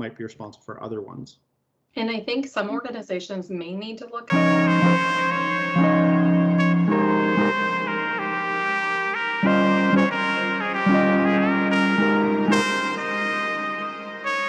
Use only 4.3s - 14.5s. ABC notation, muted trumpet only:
X:1
M:4/4
L:1/16
Q:"Swing 16ths" 1/4=94
K:Ab
V:1 name="Muted trumpet"
d2 c4 d6 z2 d2 | c6 B2 G6 B2 | c3 d B3 A G3 A B2 B2- | B z2 c3 e6 z2 d2 |]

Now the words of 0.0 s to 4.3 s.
might be responsible for other ones. And I think some organizations may need to look